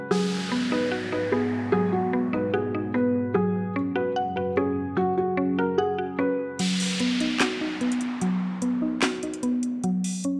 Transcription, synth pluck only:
Already playing: C#4 F#4 F#5
0.11 F#3
0.52 B3
0.72 D#4
0.92 F#4
1.12 D#4
1.32 B3
1.73 F#3
2.13 B3
2.33 D#4
2.54 F#4
2.75 D#4
2.94 B3
3.35 F#3
3.76 C#4
3.96 F#4
4.16 F#5
4.37 F#4
4.57 C#4
4.97 F#3
5.37 C#4
5.59 F#4
5.78 F#5
5.98 F#4
6.19 C#4
6.60 F#3
7.00 B3
7.21 D#4
7.40 F#4
7.61 D#4
7.81 B3
8.22 F#3
8.62 B3
8.82 D#4
9.02 F#4
9.23 D#4
9.43 B3
9.84 F#3
10.25 C#4

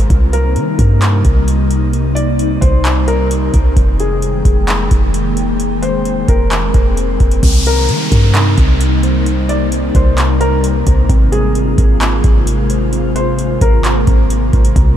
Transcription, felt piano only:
0.33 A#4
2.15 D5
2.61 C5
3.08 A#4
4.00 G#4
5.82 C5
6.29 A#4
7.67 A#4
9.49 D5
9.96 C5
10.40 A#4
11.32 G#4
13.16 C5
13.62 A#4

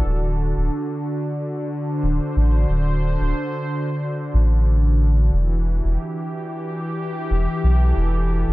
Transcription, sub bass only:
0.05 D1
0.57 D1
2.03 D1
2.36 A1
2.69 D1
3.20 D1
4.34 A1
5.33 E1
5.84 E1
7.31 E1
7.64 B1
7.97 E1
8.48 E1

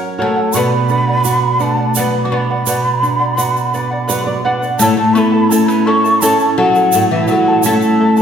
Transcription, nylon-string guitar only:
Already playing: F#3 C#4
0.19 F#4
0.54 B2
0.89 D4
1.25 F#4
1.60 D4
1.97 F#3
2.32 D4
2.67 B2
3.03 D4
3.38 F#4
3.74 D4
4.09 F#3 B4
4.27 D5
4.45 D4 F#5
4.80 A2
5.51 C#4 E4 A4
6.22 C#4 E4 A4
6.94 A2
7.64 C#4 E4 A4

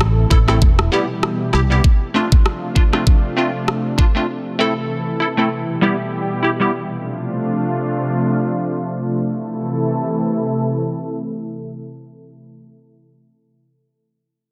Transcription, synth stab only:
0.30 E4 A4
0.48 A3 C4 E4 A4
0.92 G3 B3 E4 G4
1.53 E4 G4
1.70 G3 B3 E4 G4
2.14 A3 C4 D4 F4
2.75 D4 F4
2.93 A3 C4 D4 F4
3.37 A3 C4 D4 F4
3.98 D4 F4
4.15 A3 C4 D4 F4
4.59 A3 C4 E4 A4
5.20 E4 A4
5.37 A3 C4 E4 A4
5.81 G3 B3 E4 G4
6.43 E4 G4
6.60 G3 B3 E4 G4

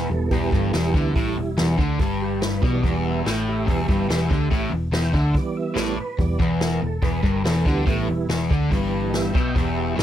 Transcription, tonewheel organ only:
0.09 E3 G3 B3 A4
0.30 E3 G3 B3 G4
0.53 A4
0.74 G4
0.93 E3 G3 B3 E4
2.22 G4
2.41 B4
2.61 E3 G3 B3 D5
3.05 E5
3.27 G5
3.48 G4 E5
3.70 E3 G3 B3
4.94 G5
5.15 E5
5.36 E3 G3 B3 D5
5.57 E5
5.79 D5
6.00 B4
6.19 E3 G3 B3 D5
6.42 B4
6.65 A#4
6.86 A4
7.04 B4
7.26 A#4
7.45 A4
7.67 E3 G3 B3 G4
7.89 A4
8.10 E4
8.72 E3 G3 B3
9.09 D#5
9.14 G4 E5
9.33 E5 G5
9.55 G4 E5

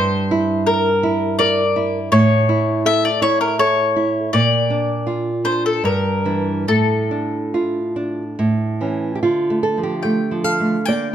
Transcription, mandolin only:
Already playing: C5
0.66 A#4
1.39 D5
2.12 C#5
2.86 E5
3.05 D5
3.22 C#5
3.41 A#4
3.59 C#5
4.33 D5
5.45 C5
5.66 A4
5.85 A#4
6.68 A4
10.03 G5
10.44 F5
10.86 G5

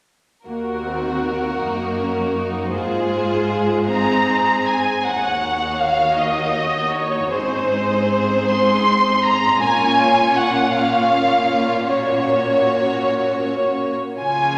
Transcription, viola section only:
0.47 A#3 F#4
0.86 C4
1.24 A#3
1.62 D#4
1.98 C#4
2.36 D#4
2.73 G#3 F4
3.87 C4 D#4
5.05 A#3 D#4
7.32 C4
9.60 A#3 C#4
10.72 A#3 C#4
11.87 A#3 C#4
14.19 F3 C#4

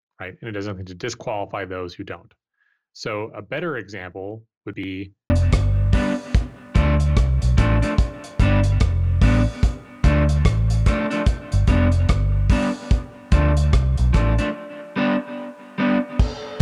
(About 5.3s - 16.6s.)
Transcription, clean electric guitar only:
5.93 G3 B3 D4
6.75 F3 A3 D4
7.57 F3 A3 D4
7.82 F3 A3 D4
8.40 G3 B3 D4
9.22 G3 B3 D4
10.04 F3 A3 D4
10.86 F3 A3 D4
11.10 F3 A3 D4
11.68 G3 B3 D4
12.50 G3 B3 D4
13.32 F3 A3 D4
14.13 F3 A3 D4
14.39 F3 A3 D4
14.96 G3 B3 D4
15.78 G3 B3 D4

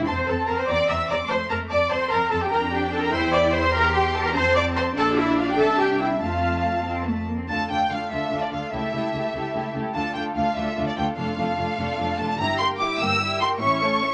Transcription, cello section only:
0.08 C4
1.29 A3
1.90 C4
2.51 D4
3.12 E4
3.73 G4
4.35 C4
4.96 D4
6.22 A3
6.86 C4
7.07 A3
7.28 A#3
7.39 C4
7.49 D3
7.70 D3
7.91 D3
8.11 D3
8.31 D3
8.52 D3
8.72 C#3
8.93 C#3
9.13 C#3
9.34 C#3
9.54 C#3
9.74 C#3
9.95 D3
10.15 D3
10.36 D3
10.56 D3
10.76 D3
10.96 D3
11.17 F2
11.37 F2
11.58 F2
11.78 F2
11.99 F2
12.19 F2
12.40 G2
13.01 G2
13.61 A2

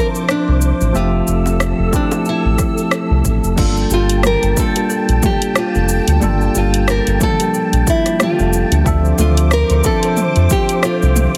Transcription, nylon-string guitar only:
0.31 D4
0.96 F4
1.96 D4
2.29 E4
3.94 F4
4.26 A#4
4.59 A4
5.26 G4
5.58 F4
6.57 F4
6.90 A#4
7.23 A4
7.90 E4
8.23 F4
9.20 F4
9.53 A#4
9.86 A4
10.52 G4
10.85 F4

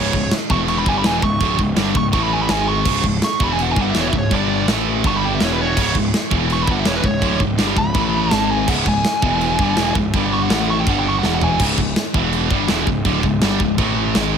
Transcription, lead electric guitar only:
Already playing: C#5
0.51 C#6
0.69 C#6
0.78 B5
0.88 G#5
0.97 B5
1.06 G#5
1.24 C#6
1.97 C#6
2.14 C#6
2.23 B5
2.33 G#5
2.42 B5
2.51 G#5
2.68 C#6
3.25 C#6
3.44 B5
3.53 G#5
3.62 F#5
3.71 G#5
3.81 F#5
3.90 E5
4.00 C#5
4.09 E5
4.18 C#5
4.35 D5
5.07 C#6
5.17 B5
5.25 G5
5.35 E5
5.45 C#5
5.53 B4
5.61 C#5
6.53 C#6
6.63 B5
6.71 F#5
6.79 E5
6.88 C#5
6.95 B4
7.06 C#5
7.78 B5
8.32 A5
8.51 G#5
8.69 F#5
8.88 G#5
10.33 C#6
10.42 F#5
10.53 F#5
10.62 F#5
10.70 C#6
10.80 G5
10.89 F#5
10.99 G5
11.09 C#6
11.19 F#5
11.25 F#5
11.35 F#5
11.44 G#5

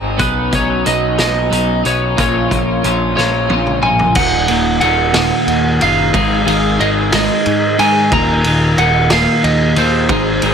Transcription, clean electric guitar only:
Already playing: D#3 G#3 C4 D#4
0.17 B2 F#3 B3 C#4 D#4
0.51 B3 C#4 D#4
0.84 F#3 B3 C#4 D#4
1.18 B3 C#4 D#4
1.50 F#3 B3 C#4 D#4
1.84 B3 C#4 D#4
2.16 A#2 F3 A#3 C#4 F4
2.48 A#3 C#4 F4
2.82 F3 A#3 C#4 F4
3.15 A#3 C#4 F4
3.48 F3 A#3 C#4 F4
3.82 A#3 C#4 F4
4.15 D#2 A#2 D#3
4.48 D#2 A#2 D#3
4.81 D#2 A#2 D#3
5.13 D#2 A#2 D#3
5.81 D#2 A#2 D#3
6.13 G#2 D#3 G#3
6.45 G#2 D#3 G#3
6.78 G#2 D#3 G#3
7.12 G#2 D#3 G#3
7.78 G#2 D#3 G#3
8.11 D#2 A#2 D#3
8.45 D#2 A#2 D#3
8.78 D#2 A#2 D#3
9.11 D#2 A#2 D#3
9.77 D#2 A#2 D#3
10.09 G#2 D#3 G#3
10.42 G#2 D#3 G#3

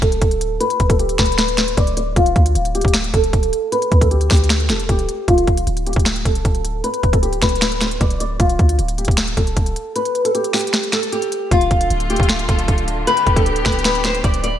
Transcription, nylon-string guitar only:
0.02 A4
0.60 B4
0.90 A4
0.99 G4
1.19 B4
1.38 B4
1.58 C5
1.77 D5
1.97 D5
2.17 F4
2.75 G4
3.14 A4
3.72 B4
4.01 A4
4.11 G4
4.31 G4
4.70 A4
4.89 G4
5.28 F4
5.87 G4
6.25 A4
6.84 B4
7.13 A4
7.23 G4
7.42 B4
7.62 B4
7.82 C5
8.01 D5
8.20 D5
8.40 F4
8.98 G4
9.37 A4
9.96 B4
10.25 A4
10.35 G4
10.54 G4
10.93 A4
11.12 G4
11.51 F4
12.10 G4
12.49 A4
13.07 B4
13.36 A4
13.46 G4
13.66 B4
13.85 B4
14.05 C5
14.24 D5
14.44 D5

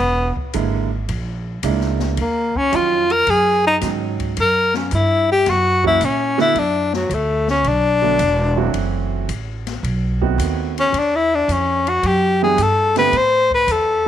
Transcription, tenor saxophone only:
Already playing: B3
2.21 A#3
2.57 C#4
2.75 F4
3.12 A#4
3.30 G#4
3.67 D#4
4.40 A#4
4.76 C#4
4.95 E4
5.32 G4
5.50 F#4
5.87 E4
6.05 C#4
6.41 E4
6.59 D4
6.95 F#3
7.14 A3
7.50 C#4
7.68 D4
10.80 C#4
10.98 D4
11.16 E4
11.35 D4
11.52 C#4
11.89 F#4
12.07 G4
12.44 G#4
12.62 A4
12.98 B4
13.17 C5
13.54 B4
13.72 A4

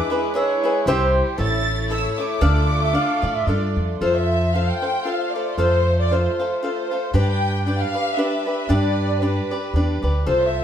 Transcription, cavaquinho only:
Already playing: D4 G#4 B4
0.10 G#4 B4 E5
0.34 D4 G#4 B4 E5
0.64 G#4 B4 E5
0.87 E4 G4 C5 E5
1.38 E4 A4 C#5 E5
1.90 E4 A4 C#5 E5
2.18 A4 C#5 E5
2.41 D4 A4 D5 F5
2.93 D4 A4 D5 F5
3.22 A4 D5 F5
3.47 D4 A4 D5 F5
4.01 F4 A4 C5
4.54 F4 A4 C5 F5
4.82 A4 C5 F5
5.05 F4 A4 C5 F5
5.35 A4 C5 F5
5.58 F4 A4 C5 F5
6.11 F4 A4 C5 F5
6.40 A4 C5 F5
6.63 F4 A4 C5 F5
6.91 A4 C5 F5
7.14 D4 G4 B4 D5
7.66 D4 G4 B4 D5
7.94 G4 B4 D5
8.17 D4 G4 B4 D5
8.46 G4 B4 D5
8.69 D4 G4 B4 D5
9.22 D4 G4 B4 D5
9.51 G4 B4 D5
9.76 D4 G4 B4 D5
10.02 G4 B4 D5
10.26 F4 A4 C5

